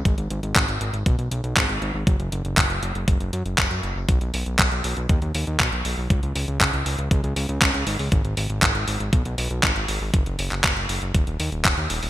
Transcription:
<<
  \new Staff \with { instrumentName = "Analog synth bass" } { \clef bass \time 4/4 \key gis \minor \tempo 4 = 119 gis,,16 gis,,16 gis,,16 gis,,16 gis,,16 gis,,16 gis,,16 gis,,16 b,,16 b,,16 b,,16 b,,16 gis,,16 gis,,16 gis,,16 gis,,16 | fis,,16 fis,,16 fis,,16 fis,,16 fis,,16 fis,,16 fis,,16 fis,,16 fis,,16 fis,,16 fis,16 fis,,16 fis,,16 fis,16 fis,,16 fis,,16 | b,,16 b,,16 b,,16 b,,16 b,,16 b,,16 b,,16 b,,16 dis,16 dis,16 dis,16 dis,16 b,,16 b,,16 b,,16 b,,16 | cis,16 cis,16 cis,16 cis,16 cis,16 cis,16 cis,16 cis,16 cis,16 cis,16 cis,16 cis,16 cis,16 cis,16 gis,,16 cis,16 |
gis,,16 gis,,16 gis,,16 gis,,16 gis,,16 gis,,16 gis,,16 gis,,16 b,,16 b,,16 b,,16 b,,16 gis,,16 gis,,16 gis,,16 gis,,16 | fis,,16 fis,,16 fis,,16 fis,,16 fis,,16 fis,,16 fis,,16 fis,,16 dis,,16 dis,,16 dis,16 dis,,16 dis,,16 dis,16 dis,,16 dis,,16 | }
  \new DrumStaff \with { instrumentName = "Drums" } \drummode { \time 4/4 <hh bd>16 hh16 hh16 hh16 <hc hh bd>16 hh16 hh16 hh16 <hh bd>16 hh16 hh16 hh16 <hc hh bd>16 hh16 hh8 | <hh bd>16 hh16 hh16 hh16 <hc hh bd>16 hh16 hh16 hh16 <hh bd>16 hh16 hh16 hh16 <hc hh bd>16 hh16 hh8 | <hh bd>16 hh16 hho16 hh16 <hc hh bd>16 hh16 hho16 hh16 <hh bd>16 hh16 hho16 hh16 <hc hh bd>16 hh16 hho8 | <hh bd>16 hh16 hho16 hh16 <hc hh bd>16 hh16 hho16 hh16 <hh bd>16 hh16 hho16 hh16 <hc hh bd>16 hh16 hho16 hho16 |
<hh bd>16 hh16 hho16 hh16 <hc hh bd>16 hh16 hho16 hh16 <hh bd>16 hh16 hho16 hh16 <hc hh bd>16 hh16 hho8 | <hh bd>16 hh16 hho16 <hc hh>16 <hc hh bd>16 hh16 hho16 hh16 <hh bd>16 hh16 hho16 hh16 <hc hh bd>16 hh16 hho16 hho16 | }
>>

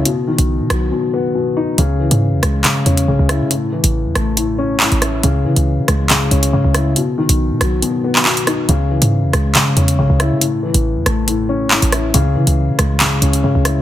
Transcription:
<<
  \new Staff \with { instrumentName = "Grand piano" } { \clef bass \time 4/4 \key cis \minor \tempo 4 = 139 b,8 dis4 fis8 b,8 b8 b,8 dis'8 | cis8 e4 gis8 cis8 cis'8 cis8 e'8 | a,8 e4 a8 a,8 cis'8 a,8 e'8 | cis8 e4 gis8 cis8 cis'8 cis8 e'8 |
b,8 dis4 fis8 b,8 b8 b,8 dis'8 | cis8 e4 gis8 cis8 cis'8 cis8 e'8 | a,8 e4 a8 a,8 cis'8 a,8 e'8 | cis8 e4 gis8 cis8 cis'8 cis8 e'8 | }
  \new Staff \with { instrumentName = "808-style bass" } { \clef bass \time 4/4 \key cis \minor r8. b,,8 b,16 b,,8 r2 | cis,8. gis,8 e,16 cis,8 r8 e,8 b,,16 cis,8 cis16 | r8. a,,8 e,16 a,,4.~ a,,16 a,,8. | cis,8 cis16 cis,8 cis16 cis,4 cis,8 gis,16 cis,8. |
r8. b,,8 b,16 b,,8 r2 | cis,8. gis,8 e,16 cis,8 r8 e,8 b,,16 cis,8 cis16 | r8. a,,8 e,16 a,,4.~ a,,16 a,,8. | cis,8 cis16 cis,8 cis16 cis,4 cis,8 gis,16 cis,8. | }
  \new DrumStaff \with { instrumentName = "Drums" } \drummode { \time 4/4 hh8. hh16 r8 <hh ss>8 r4 r4 | hh8. hh16 r8 <hh ss>8 <hc hh>8 hh16 hh16 r8 <hh ss>8 | hh8. hh16 r8 <hh ss>8 hh4 hc16 hh16 <hh ss>8 | hh8. hh16 r8 <hh ss>8 <hc hh>8 hh16 hh16 r8 <hh ss>8 |
hh8. hh16 r8 <hh ss>8 hh8. hc16 hc16 hh16 <hh ss>8 | hh8. hh16 r8 <hh ss>8 <hc hh>8 hh16 hh16 r8 <hh ss>8 | hh8. hh16 r8 <hh ss>8 hh4 hc16 hh16 <hh ss>8 | hh8. hh16 r8 <hh ss>8 <hc hh>8 hh16 hh16 r8 <hh ss>8 | }
>>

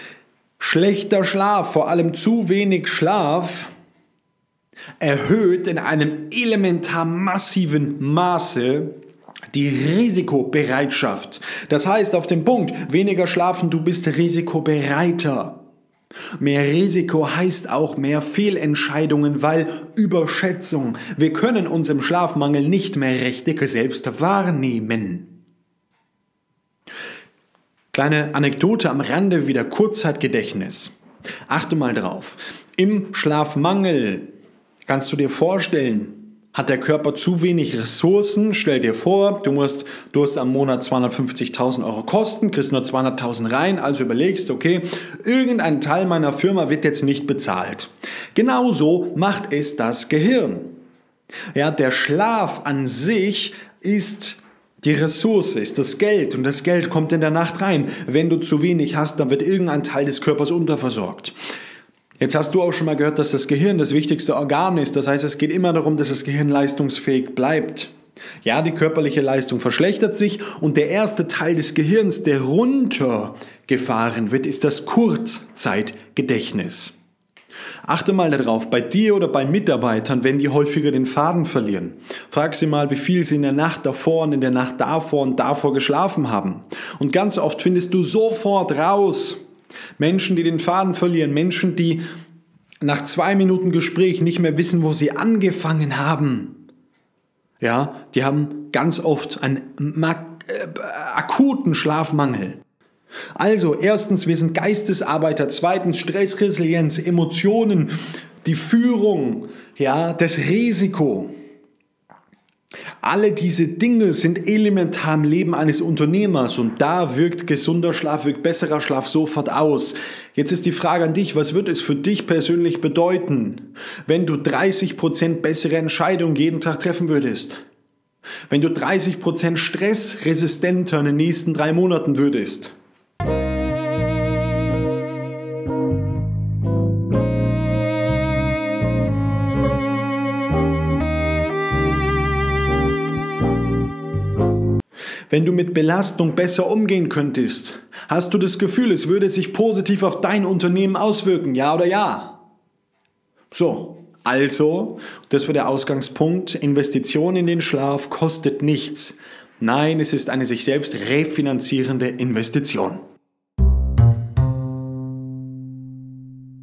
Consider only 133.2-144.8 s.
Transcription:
<<
  \new Staff \with { instrumentName = "Cello" } { \time 4/4 \key ees \mixolydian \tempo 4 = 62 ees'2. r4 | ees'2 des'2 | ees'8 g'2. r8 | }
  \new Staff \with { instrumentName = "FM electric piano" } { \time 4/4 \key ees \mixolydian <c c' ees' bes'>4~ <c c' ees' bes'>16 r16 <c c' ees' bes'>8. r16 <c c' ees' bes'>8 r8 <aes, ges c' e' b'>8 | <bes, aes des' c''>4~ <bes, aes des' c''>16 r8 <bes, aes des' c''>8 r16 <bes, aes des' c'' des''>4 <ees bes des' g'>8~ | <ees bes des' g'>8 r16 <ees bes des' ees'>8. r16 <ees bes des' g'>8 r16 <ees bes des' g'>8. r16 <aes, aes c' f'>8 | }
  \new Staff \with { instrumentName = "Fingered electric bass" } { \clef bass \time 4/4 \key ees \mixolydian c,8 r16 bes,,4 r4 g,,16 aes,,4 | bes,,8. r16 c,8 r16 bes,,16 aes,,8 c,16 r8. ees,8 | ees,8 r16 des,4~ des,16 r8 bes,,8 r16 g,,16 aes,,8 | }
>>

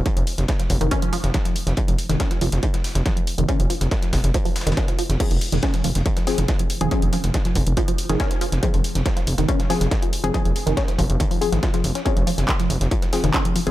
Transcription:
<<
  \new Staff \with { instrumentName = "Synth stab" } { \time 4/4 \key f \minor \tempo 4 = 140 r1 | r1 | r1 | <f c' aes'>16 r2 r16 <f c' aes'>16 r4 <f c' aes'>16 |
<f c' aes'>16 r2 r8 <f c' aes'>16 r4 | <f c' aes'>16 r2 r16 <f c' aes'>16 r4 <f c' aes'>16 | <f c' aes'>16 r2 r16 <f c' aes'>16 r4 r16 | <f c' aes'>16 r2 r16 <f c' aes'>16 r4 <f c' aes'>16 | }
  \new Staff \with { instrumentName = "Synth arpeggio sound" } { \clef bass \time 4/4 \key f \minor ees16 f16 r8 f16 f16 r16 ees16 des'16 f16 f16 r16 ees16 f16 r8 | f16 f16 r16 ees16 des'16 f16 f16 r16 ees16 f16 r8 f16 f16 r16 ees16 | des'16 f16 f16 r16 ees16 f16 r8 f16 f16 r16 ees16 des'16 f16 f16 r16 | f16 f16 r16 ees16 des'16 f16 f16 r16 ees16 f16 r8 f16 f16 r16 ees16 |
des'16 f16 f16 r16 ees16 f16 r8 f16 f16 r16 ees16 des'16 f16 f16 r16 | ees16 f16 r8 f16 f16 r16 ees16 des'16 f16 f16 r16 ees16 f16 r8 | f16 f16 r16 ees16 des'16 f16 f16 r16 ees16 f16 r16 f16 f'16 f16 r16 des'16 | des'16 f16 f16 r16 ees16 f16 r8 f16 f16 r16 ees16 des'16 f16 f16 r16 | }
  \new Staff \with { instrumentName = "Analog synth bass" } { \clef bass \time 4/4 \key f \minor r16 f,,16 r16 f,,16 r8 f,,16 f,,16 r8. f,,16 r8. f,,16 | r16 f,,16 r16 f,,16 r8 f,,16 f,,16 r8. f,,16 r8. f,,16 | r16 f,,16 r16 f,,16 r8 f,,16 f,,16 r8. f,,16 r8. f,,16 | r16 f,,16 r16 f,,16 r8 f,,16 f,,16 r8. f,,16 r8. f,,16 |
r16 f,,16 r16 f,,16 r8 f,,16 f,,16 r8. f,,16 r8. f,,16 | r16 f,,16 r16 f,,16 r8 f,,16 f,,16 r8. f,,16 r8. f,,16 | r16 f,,16 r16 f,,16 r8 f,,16 f,,16 r8. aes,,16 r8 f,,16 r16 | r16 f,,16 r16 f,,16 r8 f,,16 f,,16 r8. f,,16 r8. f,,16 | }
  \new DrumStaff \with { instrumentName = "Drums" } \drummode { \time 4/4 <hh bd>16 hh16 <hh hho>16 <hh sn>16 <hh bd sn>16 <hh sn>16 <hh hho bd>16 hh16 <hh bd>16 hh16 <hh hho>16 <hh sn>16 <hh bd sn>16 <hh sn>16 <hh hho>16 <hh sn>16 | <hh bd>16 hh16 <hh hho>16 <hh sn>16 <hh bd sn>16 <hh sn>16 <hh hho>16 <hh sn>16 <hh bd>16 <hh sn>16 <hh hho sn>16 <hh sn>16 <hh bd sn>16 hh16 <hh hho>16 hh16 | <hh bd>16 hh16 <hh hho>16 <hh sn>16 <hh bd sn>16 <hh sn>16 <hh hho bd sn>16 <hh sn>16 <hh bd>16 hho16 <hh hho sn>32 <hh sn>32 <hh sn>32 <hh sn>32 <hh bd sn>16 <hh sn>16 <hh hho>16 <hh sn>16 | <cymc hh bd>16 hh16 <hh hho>16 <hh sn>16 <hh bd sn>16 <hh sn>16 <hh hho>16 <hh sn>16 <hh bd>16 <hh sn>16 <hh hho sn>16 <hh sn>16 <hh bd sn>16 hh16 <hh hho>16 hh16 |
<hh bd>16 hh16 <hh hho>16 <hh sn>16 <hh bd sn>16 <hh sn>16 <hh hho bd>16 hh16 <hh bd>16 hh16 <hh hho>16 <hh sn>16 <hh bd sn>16 <hh sn>16 <hh hho>16 <hh sn>16 | <hh bd>16 hh16 <hh hho>16 <hh sn>16 <hh bd sn>16 <hh sn>16 <hh hho>16 <hh sn>16 <hh bd>16 <hh sn>16 <hh hho sn>16 <hh sn>16 <hh bd sn>16 hh16 <hh hho>16 hh16 | <hh bd>16 hh16 <hh hho>16 <hh sn>16 <hh bd sn>16 <hh sn>16 <hh hho bd>16 hh16 <hh bd>16 hho16 <hh hho>16 <hh sn>16 <hh bd sn>16 <hh sn>16 <hh hho>16 <hh sn>16 | <hh bd>16 hh16 <hh hho>16 <hh sn>16 <hc hh bd sn>16 <hh sn>16 <hh hho>16 <hh sn>16 <hh bd>16 <hh sn>16 <hh hho sn>16 <hh sn>16 <hc hh bd sn>16 hh16 <hh hho>16 hh16 | }
>>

